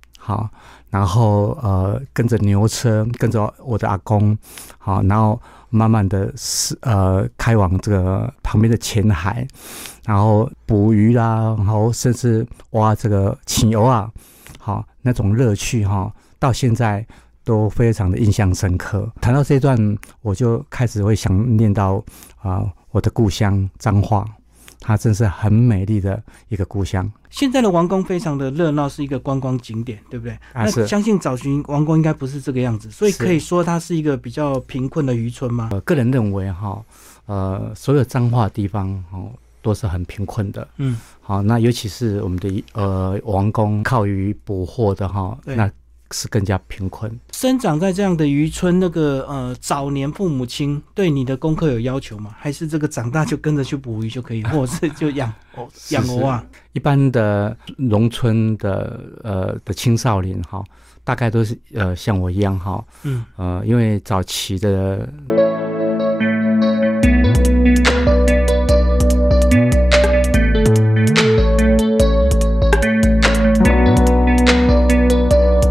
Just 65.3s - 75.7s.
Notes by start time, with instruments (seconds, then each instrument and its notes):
Already playing: grand piano E3 A3 C#4 E4, synth keys A3 A4, ambient pad A3 E4 C#5 E5
65.38 synth keys C#5
66.00 synth keys C#5
66.20 synth keys A3
66.62 synth keys C#5
66.83 synth keys A3
67.03 808-style bass B1, synth keys B3, closed hi-hat
67.24 808-style bass B2, synth keys B4
67.35 808-style bass B1, closed hi-hat
67.45 closed hi-hat
67.65 synth keys B3
67.76 closed hi-hat
67.86 808-style bass C#2, synth keys B4, clap
68.07 808-style bass B1, synth keys D5
68.27 synth keys B3, closed hi-hat
68.48 synth keys B4, closed hi-hat
68.69 808-style bass B1, synth keys D5, closed hi-hat
69.00 808-style bass B1, closed hi-hat
69.10 closed hi-hat
69.31 808-style bass B1, synth keys D5
69.42 closed hi-hat
69.51 808-style bass B2, synth keys B3, closed hi-hat
69.72 808-style bass B1, closed hi-hat
69.93 synth keys D5, clap
70.04 cross-stick, closed hi-hat
70.13 synth keys B3
70.24 closed hi-hat
70.34 808-style bass A1, synth keys A3, closed hi-hat
70.55 808-style bass G1, synth keys A4
70.66 808-style bass A2, closed hi-hat
70.76 closed hi-hat
70.96 synth keys A3
71.07 808-style bass E3, closed hi-hat
71.17 synth keys A4, clap
71.22 808-style bass A2
71.38 808-style bass A1, synth keys C#5
71.58 808-style bass B1, synth keys A3, closed hi-hat
71.69 808-style bass A1
71.79 synth keys A4, closed hi-hat
72.00 808-style bass A1, synth keys C#5, closed hi-hat
72.20 808-style bass C#2
72.31 808-style bass A1, closed hi-hat
72.41 closed hi-hat
72.62 808-style bass A1, synth keys C#5
72.73 cross-stick, closed hi-hat
72.82 synth keys A3, closed hi-hat
73.03 808-style bass A1, closed hi-hat
73.24 synth keys C#5, clap
73.35 closed hi-hat
73.45 synth keys A3
73.55 closed hi-hat
73.60 grand piano F#3 B3
73.65 808-style bass B1, synth keys B3, grand piano D4, closed hi-hat
73.70 grand piano F#4
73.86 808-style bass B2, synth keys B4
73.97 808-style bass B1, closed hi-hat
74.07 closed hi-hat
74.27 synth keys B3
74.38 closed hi-hat
74.48 808-style bass C#2, synth keys B4, clap
74.69 808-style bass B1, synth keys D5
74.89 synth keys B3, closed hi-hat
75.10 synth keys B4, closed hi-hat
75.31 808-style bass B1, synth keys D5, closed hi-hat
75.62 808-style bass B1, closed hi-hat